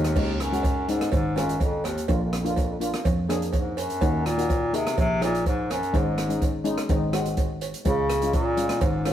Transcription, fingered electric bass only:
0.00 0.14 D#2 medium
1.13 1.96 G#1 medium
2.09 2.92 A#1 medium
3.06 3.89 F2 medium
4.02 4.85 D#2 medium
4.98 5.81 A#1 medium
5.94 6.77 G#1 medium
6.90 7.73 G#1 medium
7.86 8.69 C#2 medium
8.82 9.12 G#1 medium

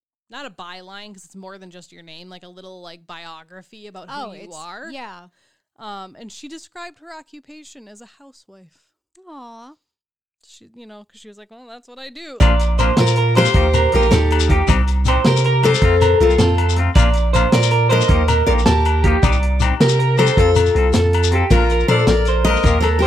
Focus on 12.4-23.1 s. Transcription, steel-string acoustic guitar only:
12.98 13.33 F4 medium
12.98 13.35 A#4 medium
13.37 13.90 G4 medium
13.37 13.95 C5 loud
13.95 14.09 G4 medium
13.95 14.13 A#4 medium
14.11 14.51 D#4 medium
14.11 14.51 G4 medium
15.27 15.61 G4 medium
15.27 15.65 A#4 medium
15.64 16.17 A4 medium
15.64 16.17 C5 loud
16.21 16.39 F4 medium
16.21 16.39 A4 medium
16.40 16.79 C4 medium
16.40 16.80 F4 medium
17.53 17.88 A#4 medium
17.53 17.92 D5 loud
17.92 18.45 A#4 medium
17.92 18.46 D#5 loud
18.46 18.52 A#4 medium
18.46 18.52 D5 medium
18.66 19.06 G4 medium
18.66 19.06 A#4 medium
19.81 20.16 G4 medium
19.81 20.16 A#4 medium
20.19 20.36 A4 medium
20.19 20.39 C5 medium
20.39 21.29 F4 medium
20.39 21.33 A4 medium
21.51 21.86 F4 medium
21.51 21.86 A#4 medium
21.88 22.06 A4 medium
21.88 22.06 C5 loud
22.08 22.43 A#4 medium
22.08 22.44 D5 medium
22.45 22.82 A#4 medium
22.45 22.80 D#5 loud
22.81 22.88 A4 medium
22.81 22.86 C5 medium
22.99 23.06 G4 medium
22.99 23.06 A#4 medium

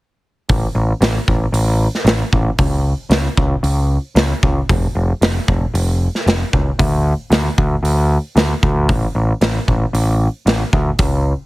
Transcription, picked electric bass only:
0.49 0.66 A1 medium
0.75 0.92 A1 medium
1.01 1.18 A1 medium
1.28 1.45 A1 medium
1.52 1.87 A1 medium
2.04 2.22 A1 medium
2.32 2.49 A1 medium
2.59 2.92 C#2 medium
3.09 3.27 C#2 medium
3.37 3.54 C#2 medium
3.63 3.97 C#2 medium
4.15 4.32 C#2 medium
4.43 4.60 C#2 medium
4.69 4.86 F1 medium
4.95 5.12 F1 medium
5.21 5.38 F1 medium
5.48 5.65 F1 medium
5.74 6.07 F1 medium
6.26 6.43 F1 medium
6.53 6.70 C#2 medium
6.79 7.12 D2 medium
7.30 7.47 D2 medium
7.58 7.75 D2 medium
7.83 8.17 D2 medium
8.36 8.52 D2 medium
8.63 8.90 D2 medium
8.89 9.06 A1 medium
9.15 9.32 A1 medium
9.41 9.58 A1 medium
9.68 9.84 A1 medium
9.93 10.27 A1 medium
10.46 10.63 A1 medium
10.73 10.89 D2 medium
10.99 11.32 C#2 medium

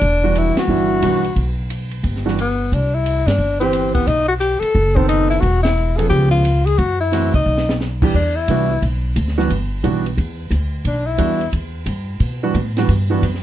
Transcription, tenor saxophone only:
0.00 0.39 D4 medium
0.38 0.58 E4 medium
0.59 1.55 F#4 medium
2.40 2.75 B3 medium
2.74 2.96 D4 medium
2.94 3.28 E4 medium
3.27 3.60 D4 loud
3.60 3.93 C4 medium
3.94 4.09 B3 medium
4.07 4.27 D#4 loud
4.28 4.34 F#4 medium
4.40 4.61 G4 loud
4.60 4.97 A4 loud
4.96 5.08 C4 medium
5.08 5.29 D#4 medium
5.30 5.42 E4 medium
5.40 5.62 F#4 medium
5.63 5.98 E4 medium
5.97 6.09 A4 medium
6.09 6.30 G4 medium
6.31 6.67 F4 medium
6.66 6.80 G#4 medium
6.78 7.00 F#4 medium
7.00 7.32 E4 medium
7.34 7.77 D#4 medium
8.16 8.37 D4 medium
8.36 8.82 E4 loud
10.87 11.07 D4 medium
11.06 11.52 E4 medium

